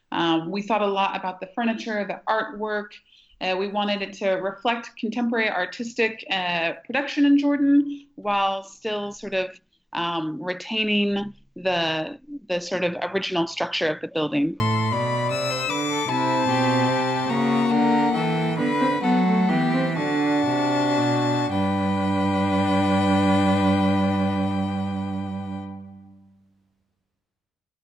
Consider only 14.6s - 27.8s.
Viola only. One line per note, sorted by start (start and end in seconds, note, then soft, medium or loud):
16.09 17.31 C4 medium
17.30 18.58 A#3 medium
18.58 18.66 B3 medium
18.81 18.89 C4 medium
19.03 19.26 B3 medium
19.26 19.51 A3 medium
19.50 19.73 B3 medium
19.74 19.82 C4 medium
19.98 21.50 D4 medium
21.53 25.57 D4 medium